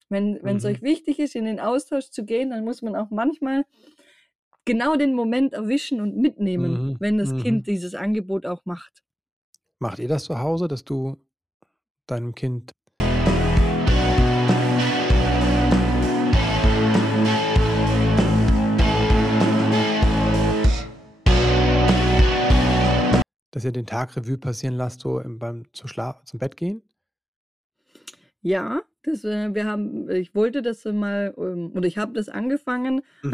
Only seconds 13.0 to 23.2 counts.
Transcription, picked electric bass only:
13.00 13.58 E1 loud
13.88 14.11 B1 medium
14.18 14.88 B2 medium
15.10 16.03 B1 loud
16.33 16.57 A1 medium
16.64 17.34 A2 medium
17.56 18.50 A1 loud
18.80 19.03 A1 loud
19.10 19.80 A2 medium
20.02 20.49 A1 loud
21.27 22.20 B1 loud
22.50 22.97 B1 loud
23.12 23.22 B1 loud

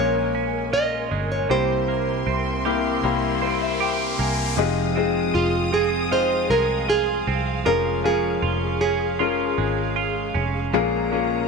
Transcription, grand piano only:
0.00 1.52 A#2 medium
0.00 1.52 F3 medium
0.00 1.50 A#3 medium
0.00 1.53 C#4 medium
0.00 1.53 F4 medium
0.00 1.53 G#4 medium
0.00 1.53 A#4 medium
1.50 2.62 C3 medium
1.50 2.62 G3 medium
1.50 2.60 A#3 medium
1.50 2.60 C4 medium
1.50 2.60 E4 medium
1.50 2.60 G4 medium
2.65 3.02 A#3 medium
2.65 3.02 C4 medium
2.65 3.02 E4 medium
2.65 3.02 A#4 medium
3.04 4.51 G3 medium
3.04 4.50 A#3 medium
3.04 4.50 C4 medium
3.04 4.51 E4 medium
3.43 3.61 C5 medium
3.62 3.80 E5 medium
3.81 4.17 G5 medium
4.20 4.55 G#5 medium
4.58 5.69 C3 medium
4.58 4.94 G#3 medium
4.58 4.94 C4 medium
4.58 4.95 D#4 medium
4.58 4.95 F4 medium
4.58 4.95 G#4 medium
4.97 6.06 G#3 medium
4.97 6.06 C4 medium
4.97 6.06 D#4 medium
4.97 6.06 F4 medium
4.97 6.06 G#4 medium
6.11 7.58 G#3 medium
6.11 7.58 C4 medium
6.11 7.58 D#4 medium
6.11 7.58 F4 medium
6.11 7.58 G#4 medium
7.66 8.02 F3 medium
7.66 8.02 G#3 medium
7.66 8.03 C#4 medium
7.66 8.03 F4 medium
7.66 8.03 G#4 medium
8.05 9.14 F3 medium
8.05 9.14 G#3 medium
8.05 9.14 C#4 medium
8.05 9.14 F4 medium
8.05 9.14 A#4 medium
9.20 10.66 F3 medium
9.20 10.66 G#3 medium
9.20 10.66 C#4 medium
9.20 10.66 F4 medium
9.20 10.66 A#4 medium
10.74 11.47 A#2 medium
10.74 11.47 F3 medium
10.74 11.10 G#3 medium
10.74 11.10 A#3 medium
10.74 11.10 C#4 medium
10.74 11.10 F4 medium
10.74 11.10 G#4 loud
11.12 11.47 G#3 medium
11.12 11.47 A#3 medium
11.12 11.47 C#4 medium
11.12 11.47 F4 medium
11.12 11.47 G#4 medium

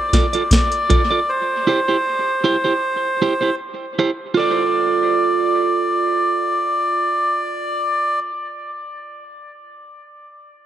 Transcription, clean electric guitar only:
0.14 0.25 F4 medium
0.14 0.25 A4 medium
0.14 0.26 D5 medium
0.33 0.42 F4 medium
0.33 0.42 A4 medium
0.33 0.41 D5 medium
0.90 1.01 F4 medium
0.90 1.02 A4 medium
0.90 1.02 D5 medium
1.11 1.19 F4 medium
1.11 1.19 A4 medium
1.11 1.19 D5 medium
1.67 1.79 E4 medium
1.67 1.79 G4 loud
1.67 1.80 C5 loud
1.88 1.96 E4 medium
1.88 1.96 G4 medium
1.88 1.96 C5 medium
2.44 2.56 E4 medium
2.44 2.56 G4 medium
2.44 2.56 C5 medium
2.64 2.73 E4 soft
2.64 2.73 G4 medium
2.64 2.72 C5 medium
3.22 3.33 E4 medium
3.22 3.33 G4 medium
3.22 3.33 C5 medium
3.41 3.50 E4 soft
3.41 3.50 G4 medium
3.41 3.49 C5 medium
3.99 4.10 E4 medium
3.99 4.10 G4 medium
3.99 4.10 C5 medium
4.34 8.31 F4 medium
4.34 8.34 A4 medium
4.39 8.36 D5 medium

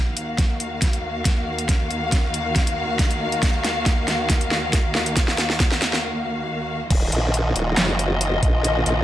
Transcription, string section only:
0.00 6.87 D#2 medium
0.00 6.87 D#3 medium
0.00 6.87 A#3 medium
0.00 6.87 F#4 medium
0.00 6.87 F5 medium
6.91 9.04 D#3 medium
6.91 9.04 A#3 medium
6.91 9.04 F4 medium
6.91 9.04 F#4 medium
6.91 9.04 D#5 medium

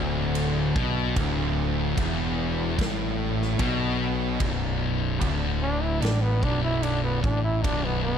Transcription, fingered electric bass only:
0.00 0.71 D1 loud
0.76 1.13 B1 loud
1.17 1.93 D1 loud
1.98 2.74 E1 loud
2.79 3.55 A1 loud
3.59 4.36 B1 medium
4.40 5.17 B0 medium
5.22 5.98 D1 loud
6.03 6.40 A1 medium
6.43 7.20 B0 loud
7.24 7.62 A1 medium
7.64 8.18 B0 loud

